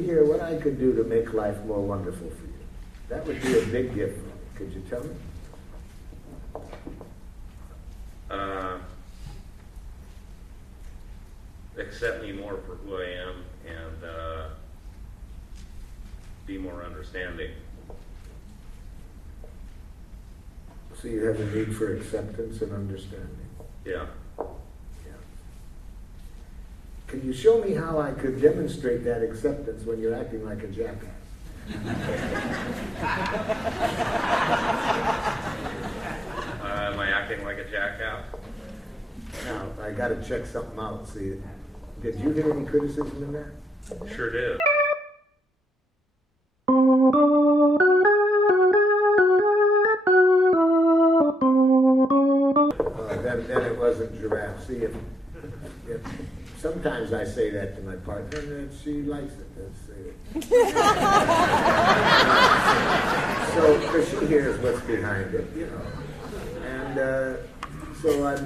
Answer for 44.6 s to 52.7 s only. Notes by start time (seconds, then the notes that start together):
44.66 D5
46.68 C4
47.13 D4
47.80 F#4
48.05 G#4
48.49 F#4
48.73 G#4
49.18 F#4
49.39 G#4
49.85 A4
50.07 F#4
50.53 E4
51.20 D4
51.41 C4
52.10 C#4
52.56 D4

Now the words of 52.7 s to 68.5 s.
Uh, then, then it wasn't giraffe. See, if, if, sometimes I say that to my partner, and then she likes it. Uh, so, because she hears what's behind it, you know. And uh, so I'm